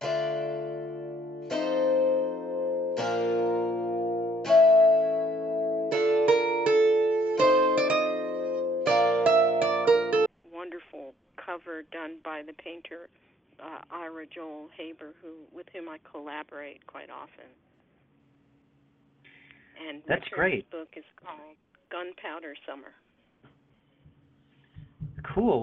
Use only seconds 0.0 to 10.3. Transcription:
<<
  \new Staff \with { instrumentName = "Resonator guitar played with a steel bar" } { \time 3/4 \key f \major \tempo 4 = 122 r2. | r2. | r2. | r2. |
a'8. bes'8. a'4. | c''8. d''16 ees''4. r8 | d''8. e''8. d''8 bes'8 a'8 | }
  \new Staff \with { instrumentName = "Twelve-string acoustic guitar" } { \time 3/4 \key f \major <d a f' a' d''>2. | <f c' ees' a' c''>2. | <bes, f bes d' f' bes'>2. | <a, e a cis' e' a'>2. |
<d d' f'>2. | <f c' ees' a' c''>2. | <bes, f bes d' f' bes'>2. | }
>>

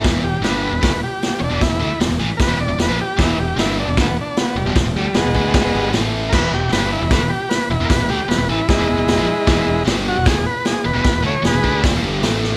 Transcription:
<<
  \new Staff \with { instrumentName = "Transistor combo organ" } { \time 4/4 \key a \major \tempo 4 = 152 r8 g'8 b'4. g'4 <cis' d'>8 | e'4 r4 <ais' b'>8 d''8 b'8 g'8 | e'8 g'8 e'8 d'8 b8 d'8 b8 g8 | r8 g8 <gis b>2 r4 |
<ais' b'>8 g'8 b'8 e'8 b'8 g'8 b'8 e'8 | <ais' b'>8 g'8 b'8 e'8 <gis e'>2~ | <gis e'>4 r8 fis'8 gis'8 b'8 gis'8 b'8~ | b'8 cis''8 <gis' b'>4 r2 | }
  \new Staff \with { instrumentName = "Overdriven electric guitar" } { \clef bass \time 4/4 \key a \major <e, b, e>8 <e, b,>8 <g, d g>8. <e, b,>16 <d a>16 <e, b,>16 r4 <e, b,>16 <e, b,>16 | <e, b,>16 <e, b,>16 <d a>16 r16 <e, b,>16 <e, b,>16 <a, e>16 r8 <e, b,>16 <e, b,>16 <e, b,>16 <e, b,>16 <ais, f>16 r8 | <e, b, e>8 <e, b,>8 <g, d g>8. <e, b,>16 <d a>16 <e, b,>16 r4 <e, b,>16 <e, b,>16 | <e, b,>16 <e, b,>16 <d a>16 r16 <e, b,>16 <e, b,>16 <d a d'>8. <e, b,>16 <g, d g>8 <a, e a>4 |
<e, b, e>8 <e, b,>8 <g, d g>8. <e, b,>16 <d a>16 <e, b,>16 r4 <e, b,>16 <e, b,>16 | <e, b,>16 <e, b,>16 <d a>16 r16 <e, b,>16 <e, b,>16 <a, e>16 r8 <e, b,>16 <e, b,>16 <e, b,>16 <e, b,>16 <ais, f>16 r8 | <e, b, e>8 <e, b,>8 <g, d g>8. <e, b,>16 <d a>16 <e, b,>16 r4 <e, b,>16 <e, b,>16 | <e, b,>16 <e, b,>16 <d a>16 r16 <e, b,>16 <e, b,>16 <d a d'>8. <e, b,>16 <g, d g>8 <a, e a>4 | }
  \new Staff \with { instrumentName = "Fingered electric bass" } { \clef bass \time 4/4 \key a \major e,,8 e,,8 g,,8. e,,16 d,16 e,,16 r4 e,,16 e,,16 | e,,16 e,,16 d,16 r16 e,,16 e,,16 a,,16 r8 e,,16 e,,16 e,,16 e,,16 ais,,16 r8 | e,,8 e,,8 g,,8. e,,16 d,16 e,,16 r4 e,,16 e,,16 | e,,16 e,,16 d,16 r16 e,,16 e,,16 d,8. e,,16 g,,8 a,,4 |
e,,8 e,,8 g,,8. e,,16 d,16 e,,16 r4 e,,16 e,,16 | e,,16 e,,16 d,16 r16 e,,16 e,,16 a,,16 r8 e,,16 e,,16 e,,16 e,,16 ais,,16 r8 | e,,8 e,,8 g,,8. e,,16 d,16 e,,16 r4 e,,16 e,,16 | e,,16 e,,16 d,16 r16 e,,16 e,,16 d,8. e,,16 g,,8 a,,4 | }
  \new DrumStaff \with { instrumentName = "Drums" } \drummode { \time 4/4 <hho bd sn>4 <hho sn>4 <hho bd sn>4 <hho sn>4 | <hho bd sn>4 <hho sn>4 <hho bd sn>4 <hho sn>4 | <hho bd sn>4 <hho sn>4 <hho bd sn>4 <hho sn>4 | <hho bd sn>4 <hho sn>8 bd8 <hho bd sn>4 <hho sn>4 |
<cymc bd sn>4 <hho sn>4 <hho bd sn>4 <hho sn>4 | <hho bd sn>4 <hho sn>4 <hho bd sn>4 <hho sn>4 | <hho bd sn>4 <hho sn>4 <hho bd sn>4 <hho sn>4 | <hho bd sn>4 <hho sn>8 bd8 <hho bd sn>4 <hho sn>8 sn8 | }
>>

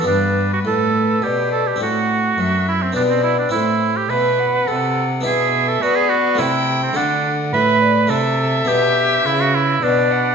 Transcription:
<<
  \new Staff \with { instrumentName = "Violin" } { \time 3/4 \key g \major \tempo 4 = 105 b'2 d''4 | fis''4 e''4 d''4 | c''4 e''8 fis''4. | e''4 d''4 g''4 |
\key d \major fis''4 e''8 d''8 e''4~ | e''2 d''8 fis''8 | }
  \new Staff \with { instrumentName = "Oboe" } { \time 3/4 \key g \major d'8. fis'16 a'4 g'8 a'16 g'16 | fis'4. e'16 c'16 d'16 c'16 e'16 d'16 | e'8. g'16 b'4 a'4 | aes'8. a'16 fis'16 aes'16 fis'8 e'8. c'16 |
\key d \major d'8. r16 b'4 a'4 | g'4 e'16 fis'16 e'8 d'4 | }
  \new Staff \with { instrumentName = "Harpsichord" } { \time 3/4 \key g \major <b d' g'>2. | <c' d'>2 <b d' g'>4 | <c' e'>2. | <b d' e'>2 <a c' e'>4 |
\key d \major <a fis'>2 <a d'>4 | <b d'>2. | }
  \new Staff \with { instrumentName = "Harpsichord" } { \clef bass \time 3/4 \key g \major g,4 a,4 b,4 | a,4 fis,4 b,4 | a,4 b,4 c4 | b,4 b4 c4 |
\key d \major d4 a,4 c4 | b,4 cis4 b,4 | }
  \new Staff \with { instrumentName = "Cello" } { \clef bass \time 3/4 \key g \major g,4 a,4 b,4 | a,4 fis,4 b,4 | a,4 b,4 c4 | b,4 b4 c4 |
\key d \major d4 a,4 c4 | b,4 cis4 b,4 | }
>>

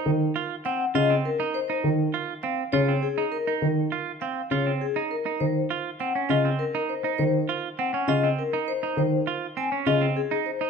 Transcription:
<<
  \new Staff \with { instrumentName = "Vibraphone" } { \time 3/4 \key ees \dorian \tempo 4 = 101 r4 ges''16 r16 ees''16 r16 bes'16 r16 c''16 r16 | r4 f''16 r16 des''16 r16 aes'16 r16 bes'16 r16 | r4 f''16 r16 des''16 r16 aes'16 r16 bes'16 r16 | c''16 r8. ges''16 r16 ees''16 r16 bes'16 r16 c''16 r16 |
c''16 r8. ges''16 r16 ees''16 r16 bes'16 r16 c''16 r16 | c''16 r8. aes''16 r16 ees''16 r16 aes'16 r16 c''16 r16 | }
  \new Staff \with { instrumentName = "Clean electric guitar" } { \time 3/4 \key ees \dorian r8 f'16 r16 c'16 r16 f'16 c'16 r16 ees'16 r16 ees'16 | r8 f'16 r16 c'16 r16 f'16 c'16 r16 ees'16 r16 ees'16 | r8 f'16 r16 c'16 r16 f'16 c'16 r16 ees'16 r16 ees'16 | r8 f'16 r16 c'16 des'16 f'16 c'16 r16 ees'16 r16 ees'16 |
r8 f'16 r16 c'16 des'16 f'16 c'16 r16 ees'16 r16 ees'16 | r8 f'16 r16 c'16 des'16 f'16 c'16 r16 ees'16 r16 ees'16 | }
  \new Staff \with { instrumentName = "Grand piano" } { \clef bass \time 3/4 \key ees \dorian ees16 r4 r16 des16 r4 r16 | ees16 r4 r16 des16 r4 r16 | ees16 r4 r16 des16 r4 r16 | ees16 r4 r16 des16 r4 r16 |
ees16 r4 r16 des16 r4 r16 | ees16 r4 r16 des16 r4 r16 | }
>>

